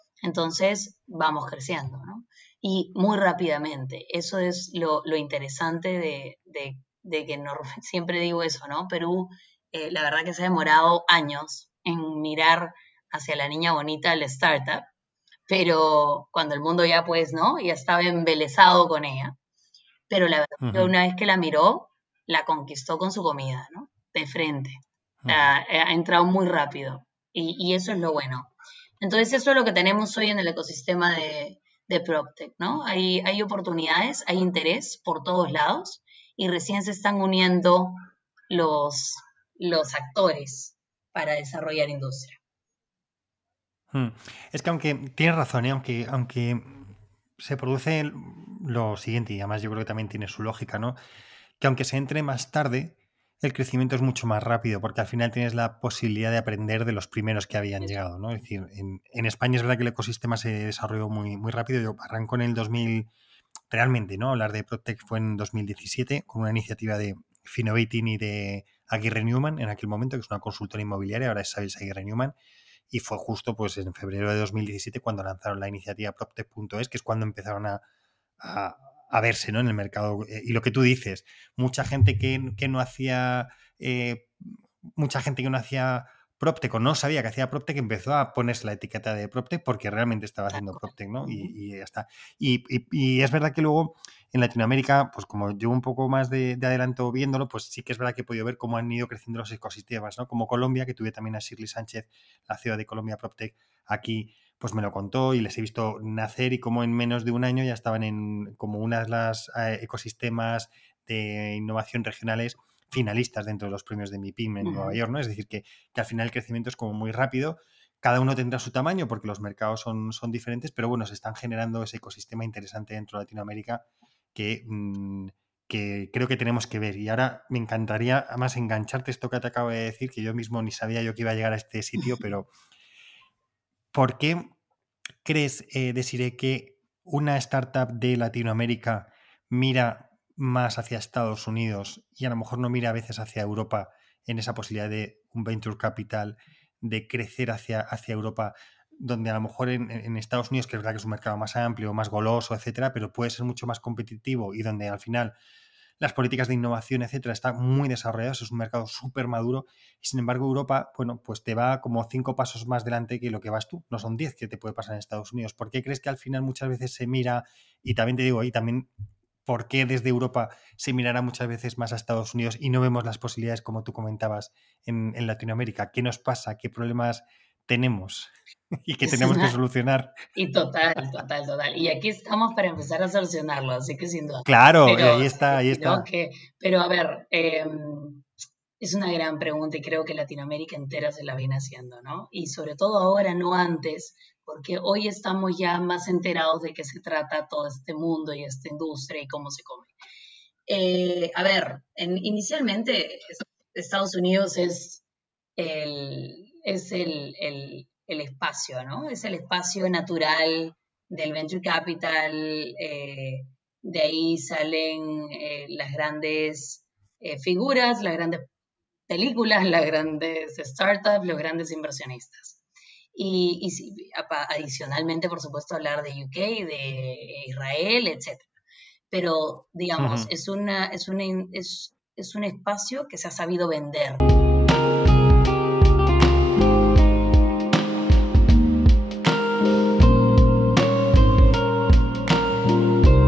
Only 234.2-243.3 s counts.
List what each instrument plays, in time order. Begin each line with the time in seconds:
Already playing: upright bass C#2, tine electric piano C#3 C4 F4 D#5, clean electric guitar G#4
234.29 kick, closed hi-hat
234.68 clean electric guitar A#4, finger snap, snare, clap, closed hi-hat
235.05 upright bass C2, clean electric guitar G#4, kick, closed hi-hat
235.30 kick
235.45 clean electric guitar G4, closed hi-hat
235.82 upright bass C#2, kick, closed hi-hat
235.99 clean electric guitar G4
236.07 clean electric guitar F4, closed hi-hat
236.20 finger snap, snare, clap, closed hi-hat
236.57 upright bass G#1, tine electric piano G#3 D#4 G4, clean electric guitar G4
236.61 tine electric piano C5, closed hi-hat
236.96 clean electric guitar D#4, kick, closed hi-hat
237.34 kick, closed hi-hat
237.60 closed hi-hat
237.73 finger snap, snare, clap, closed hi-hat
238.10 kick, snare, closed hi-hat
238.35 upright bass G1, kick, closed hi-hat
238.49 upright bass D#2, kick, closed hi-hat
238.86 kick, closed hi-hat
239.11 closed hi-hat
239.25 clean electric guitar A#4, finger snap, snare, clap, closed hi-hat
239.61 tine electric piano G#3 D#4 G4
239.65 tine electric piano C5, open hi-hat
239.99 upright bass A#1, tine electric piano A#2 G3 C4, kick, closed hi-hat
240.03 tine electric piano A#4, clean electric guitar C5
240.08 tine electric piano C#4
240.38 kick, closed hi-hat
240.77 clean electric guitar C#5, finger snap, snare, clap, closed hi-hat
241.14 upright bass G#1, clean electric guitar C5, kick, closed hi-hat
241.38 kick
241.54 clean electric guitar A#4, closed hi-hat
241.90 upright bass A#1, kick, closed hi-hat
242.15 closed hi-hat
242.28 clean electric guitar A#4, finger snap, snare, clap, closed hi-hat
242.65 tine electric piano A#2 G3 C#4
242.69 tine electric piano F4, closed hi-hat
243.02 upright bass C2, tine electric piano C3 G3 D#4, clean electric guitar C5, kick, closed hi-hat
243.07 tine electric piano A#4